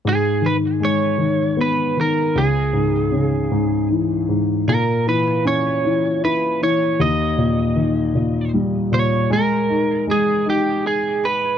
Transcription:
<<
  \new Staff \with { instrumentName = "Lead electric guitar" } { \time 6/8 \key gis \minor \tempo 4. = 52 gis'8 b'8 cis''4 b'8 ais'8 | gis'2 r4 | ais'8 b'8 cis''4 b'8 cis''8 | dis''2 r8 cis''8 |
ais'4 gis'8 g'8 gis'8 b'8 | }
  \new Staff \with { instrumentName = "Grand piano" } { \clef bass \time 6/8 \key gis \minor gis,8 dis8 gis8 dis8 b8 dis8 | cis,8 gis,8 cis8 gis,8 e8 gis,8 | ais,8 e8 cis'8 e8 e'8 e8 | dis,8 ais,8 dis8 ais,8 g8 ais,8 |
gis8 dis'8 gis8 dis'4. | }
>>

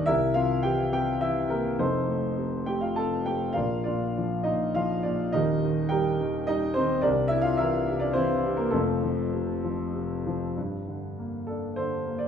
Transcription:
<<
  \new Staff \with { instrumentName = "Grand piano" } { \time 3/4 \key f \mixolydian \tempo 4 = 103 << { e''8 f''8 g''8 g''8 e''8 bes'8 | c''4. g''16 f''16 a''8 g''8 | f''8 d''4 ees''8 f''8 d''8 | ees''4 g''4 ees''8 c''8 |
d''8 e''16 f''16 e''8. d''16 c''8. bes'16 | a'2 r4 | \key g \minor r4. a'8 c''8. d''16 | } \\ { <e' g' bes'>8 f'8 g'8 g'8 e'8 bes8 | <c' ees' a'>4. g'16 f'16 a'8 g'8 | <f' bes' d''>8 <d' f'>4 ees'8 f'8 d'8 | <ees' g' bes'>4 <g' bes'>4 ees'8 c'8 |
<d' g' bes'>8 e'16 f'16 <e' bes'>8. d'16 <c' e'>8. bes16 | <a c' f'>2 r4 | r2 a'4 | } >> }
  \new Staff \with { instrumentName = "Grand piano" } { \clef bass \time 3/4 \key f \mixolydian c,8 c8 e8 c8 e8 c8 | <f,, f,>8 a8 c8 a8 c8 a8 | <bes,, bes,>8 bes,8 f8 bes,8 f8 bes,8 | <ees,, ees,>8 ees8 g8 ees8 g8 ees8 |
c,8 c8 e8 c8 e8 c8 | <f,, f,>8 f8 c8 f8 c8 f8 | \key g \minor g,8 d8 bes8 d'8 d8 bes8 | }
>>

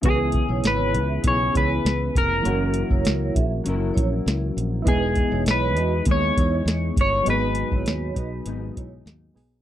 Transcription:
<<
  \new Staff \with { instrumentName = "Clean electric guitar" } { \time 4/4 \key cis \dorian \tempo 4 = 100 gis'4 b'4 cis''8 b'4 ais'8~ | ais'4. r2 r8 | gis'4 b'4 cis''4. cis''8 | b'2. r4 | }
  \new Staff \with { instrumentName = "Vibraphone" } { \time 4/4 \key cis \dorian <e' b'>16 r8 <e' cis''>16 <e' cis''>8 <gis' e''>16 r8. <e' cis''>16 r4 r16 | <cis' ais'>16 r8 <e' cis''>16 <e' cis''>8 <gis' e''>16 r8. <e' cis''>16 r4 r16 | <dis' b'>16 r8 <e' cis''>16 <e' cis''>8 <fis' dis''>16 r8. <e' cis''>16 r4 r16 | <dis' b'>16 r8 <e' cis''>16 <fis' cis''>8 <fis' dis''>16 r8. <e' cis''>16 r4 r16 | }
  \new Staff \with { instrumentName = "Synth keys" } { \time 4/4 \key cis \dorian <e b cis' gis'>2~ <e b cis' gis'>8 <e b cis' gis'>4. | <e ais cis' fis'>1 | <b dis' e' gis'>1 | <fis b dis' gis'>2.~ <fis b dis' gis'>8 <fis b dis' gis'>8 | }
  \new Staff \with { instrumentName = "Clean electric guitar" } { \time 4/4 \key cis \dorian <cis b e' gis'>2 <cis b e' gis'>2 | <fis cis' e' ais'>2 <fis cis' e' ais'>2 | <e gis b dis'>4. <gis b dis'>8 <gis b dis'>2 | <gis, fis b dis'>4. <fis b dis'>8 <gis, fis b dis'>4. <fis b dis'>8 | }
  \new Staff \with { instrumentName = "Fingered electric bass" } { \clef bass \time 4/4 \key cis \dorian cis,8. b,,16 gis,,8 cis,8 b,,8 cis,8 cis,8 f,,8 | fis,,8. fis,,16 cis,8 ais,,8 fis,,8 ais,,8 cis,8 ais,,8 | e,,8. e,,16 b,,8 e,8 dis,8 e,8 e,8 g,,8 | gis,,8. gis,,16 dis,8 b,,8 gis,,8 b,,8 dis,8 b,,8 | }
  \new DrumStaff \with { instrumentName = "Drums" } \drummode { \time 4/4 <hh bd>8 <hh bd>8 <hh sn>8 hh8 <hh bd>8 <hh bd>8 <hh sn>8 <hh bd>8 | hh8 hh16 bd16 <hh sn>8 <hh bd>8 hh8 <hh bd>8 <hh sn>8 hh8 | <hh bd>8 <hh bd>8 <hh sn>8 hh8 <hh bd>8 <hh bd>8 <hh sn>8 <hh bd>8 | hh8 hh16 bd16 <hh sn>8 <hh bd>8 hh8 <hh bd>8 <hh sn>8 <hho sn>8 | }
>>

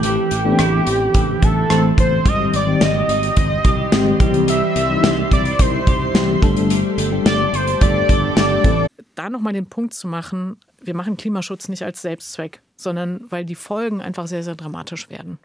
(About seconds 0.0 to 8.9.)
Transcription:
<<
  \new Staff \with { instrumentName = "Ambient pad" } { \time 4/4 \key g \mixolydian \tempo 4 = 108 << { r1 | <ees'' g'' c'''>2.~ <ees'' g'' c'''>8 <c'' e'' c'''>8~ | <c'' e'' c'''>2.~ <c'' e'' c'''>8 <d'' g'' d'''>8~ | <d'' g'' d'''>2.~ <d'' g'' d'''>8 <c'' e'' c'''>8 | } \\ { r1 | g1~ | g2.~ g8 a'8~ | a'1 | } >> }
  \new Staff \with { instrumentName = "Analog synth lead" } { \time 4/4 \key g \mixolydian g'2~ g'8 a'8 a'8 c''8 | ees''8 d''8 ees''8 ees''2 r8 | e''4. d''8 c''4. r8 | r4 d''8 c''8 d''4 d''4 | }
  \new Staff \with { instrumentName = "Clean electric guitar" } { \time 4/4 \key g \mixolydian e8 e8 e'8 c'8 e8 e'8 e8 c'8 | g8 c'8 g'8 ees'8 c'8 g'8 c'8 g8 | g8 c'8 g'8 e'8 c'8 g'8 c'8 g8 | g8 a8 a'8 d'8 a8 a'8 a8 e8 | }
  \new Staff \with { instrumentName = "FM electric piano" } { \time 4/4 \key g \mixolydian <e a c' a'>8. <e a b c' d'>2 r16 <e a c' c''>4 | <ees g c' g'>8. <ees g c' g'>2 r16 <ees aes c' g'>8 <e g c' g'>8~ | <e g c' g'>8. <e g c' ees' e'>2 r16 <e g c' g'>8 <g a d' a'>8~ | <g a d' a'>8. <g a d' g'>2 r16 <g a d' g'>8 <e a c' a'>8 | }
  \new Staff \with { instrumentName = "Fretless electric bass" } { \clef bass \time 4/4 \key g \mixolydian a,,8 a,,8 a,,8 a,,8 a,,8 a,,8 a,,8 a,,8 | aes,,8 aes,,8 aes,,8 aes,,8 aes,,8 c,8 aes,,8 c,8~ | c,8 c,8 c,8 c,8 c,8 c,8 c,8 g,,8~ | g,,8 g,,8 g,,8 g,,8 g,,8 g,,8 g,,8 a,,8 | }
  \new DrumStaff \with { instrumentName = "Drums" } \drummode { \time 4/4 hh8 hh8 <hh ss>8 hh8 <hh bd>8 <hh bd>8 <hh ss>8 <hh bd>8 | <hh bd>8 hh8 <hh sn>8 hh16 hh16 <hh bd>8 <hh bd>8 <hh sn>8 <hh bd>16 hh16 | hh8 hh8 <hh sn>8 <hh bd>16 hh16 <hh bd>8 <hh bd>8 <hh sn>8 <hh bd>16 hh16 | hh8 hh8 <hh sn>8 hh16 hh16 <hh bd>8 <hh bd>8 <hh sn>8 <hh bd>8 | }
>>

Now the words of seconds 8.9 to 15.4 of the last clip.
da nochmal den Punkt zu machen, wir machen Klimaschutz nicht als Selbstzweck, sondern weil die Folgen einfach sehr, sehr dramatisch werden.